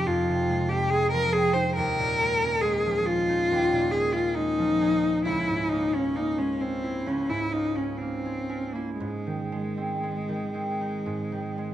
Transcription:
Already playing: C3 F3 G#3 C4 D#4
0.06 F2 F4
0.29 C3
0.49 G#3
0.69 C4 G4
0.90 G#3 G#4
1.12 F3 A#4
1.33 C4 G#4
1.53 D#4 C5
1.76 D#2 A#4
1.99 A#2
2.21 G#3
2.43 C#4
2.61 G#3 G#4
2.86 F3
3.06 C#4 F4
3.29 D#4
3.51 D#2
3.72 A#2
3.91 G#3 G#4
4.13 C#4 F4
4.35 G#3 D#4
4.59 F3
4.81 C#4
5.03 D#4
5.25 C#2 E4
5.48 G#2
5.69 A#3 D#4
5.93 C#4
6.16 A#3 D#4
6.38 G#3 C#4
6.61 C4 C#4
6.83 E4
7.06 C#2 C#4
7.30 G#2 E4
7.52 A#3 D#4
7.76 C#4
7.98 A#3 C4
8.25 G#3
8.49 C#4
8.73 A#3 E4
8.99 G#2 G#3
9.27 D#3
9.52 G#3
9.77 C4
10.03 G#3
10.29 D#3
10.54 C4
10.81 D#4
11.06 G#2
11.32 D#3
11.58 G#3

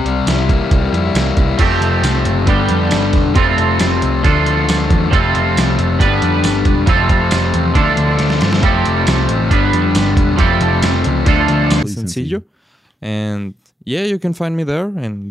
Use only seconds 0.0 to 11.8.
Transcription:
Already playing: C3
0.04 C2 G3, closed hi-hat
0.27 C2 E4, snare, closed hi-hat, tambourine
0.49 A#3, kick, closed hi-hat
0.71 C2 G3, kick, closed hi-hat
0.93 F2 E4, closed hi-hat
1.14 C2 A#3, snare, closed hi-hat, tambourine
1.37 C2 E4, kick, closed hi-hat
1.59 F1 F2 C3 F3 A3 C4 G4, kick, closed hi-hat, crash
1.81 F1, closed hi-hat
2.03 C2, snare, closed hi-hat, tambourine
2.25 F#1, closed hi-hat
2.47 G1 G2 D3 G3 B3 D4 G4, kick, closed hi-hat
2.69 F2, closed hi-hat
2.91 G1, snare, closed hi-hat, tambourine
3.13 E1, kick, snare, closed hi-hat
3.35 F1 F2 C3 F3 G3 A3 C4 F4 A4, kick, closed hi-hat
3.58 F1, closed hi-hat
3.79 F1, snare, closed hi-hat, tambourine
4.02 C2, closed hi-hat
4.23 D2 D3 F3 A3 D4 F4 A4, kick, closed hi-hat
4.46 D2, closed hi-hat
4.69 D2, snare, closed hi-hat, tambourine
4.90 E2, kick, closed hi-hat
5.11 F1 F2 C3 F3 G3 A3 C4 F4 A4, kick, closed hi-hat
5.35 F1, closed hi-hat
5.57 C2, snare, closed hi-hat, tambourine
5.79 F1, closed hi-hat
5.99 G1 G2 D3 G3 B3 D4 B4, kick, closed hi-hat
6.22 F2, closed hi-hat
6.44 G1, snare, closed hi-hat, tambourine
6.65 E1, kick, closed hi-hat
6.87 F1 F2 C3 F3 G3 A3 C4 F4 A4, kick, closed hi-hat
7.09 F1, kick, closed hi-hat
7.31 F1, snare, closed hi-hat, tambourine
7.54 E2, closed hi-hat
7.75 D2 D3 F3 A3 D4 F4 A4, kick, closed hi-hat
7.97 D2, closed hi-hat
8.19 D2, snare, closed hi-hat
8.30 snare
8.41 G2, snare, closed hi-hat
8.53 snare
8.62 F1 F2 C3 F3 G3 A3 C4 G4 A4, kick, closed hi-hat
8.85 F1, closed hi-hat
9.07 C2, snare, closed hi-hat, tambourine
9.29 A1, closed hi-hat
9.51 G1 G2 D3 G3 B3 D4 B4, kick, closed hi-hat
9.73 F2, closed hi-hat
9.95 G1, snare, closed hi-hat, tambourine
10.17 E1, kick, closed hi-hat
10.37 F1 F2 C3 F3 G3 A3 C4 G4 A4, kick, closed hi-hat
10.61 F1, closed hi-hat
10.82 F1, snare, closed hi-hat, tambourine
11.04 C#2, closed hi-hat
11.25 D2 D3 F3 A3 D4 F4 A4, kick, closed hi-hat
11.48 D2, closed hi-hat
11.70 D2, snare, closed hi-hat, tambourine

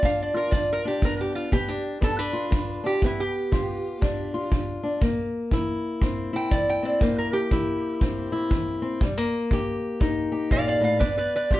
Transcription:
Already playing: B3 F4
0.03 G2 D4 F5, kick
0.22 D5
0.34 F4 A#4
0.51 D3 D5, kick
0.73 A#4
0.85 D4 G4
1.02 G2 B3 A#4, kick
1.21 G4
1.35 F4
1.52 D3 B3 G4, kick
1.68 D4
2.01 G2 B3 A4, kick
2.19 D4 B4
2.33 F4
2.51 D3, kick
2.84 D4 G4
3.02 G2 B3 E4, kick
3.20 G4
3.52 D3 F4, kick
4.01 G2 D4, kick
4.34 F4
4.51 D3, kick
4.83 D4
5.01 C3 A#3, kick
5.51 E3 E4, kick
6.01 G2 C4, kick
6.33 E4 G5
6.51 E3 D5, kick
6.69 G5
6.83 C4 D5
7.01 C3 A#3 C5, kick
7.18 A#4
7.33 G4
7.51 E3 E4, kick
8.01 G2 C4, kick
8.32 E4
8.50 E3, kick
8.82 C4
9.01 C3 G3, kick
9.18 A#3
9.51 D#3 G4, kick
10.00 G2 D#4, kick
10.32 G4
10.51 A#2 D5 F5, kick
10.68 D5 F5
10.81 A2 D5 F5
10.99 G2 B3 B4 D5, kick
11.18 B4 D5
11.36 B4 D5
11.51 D3 F4 G4, kick

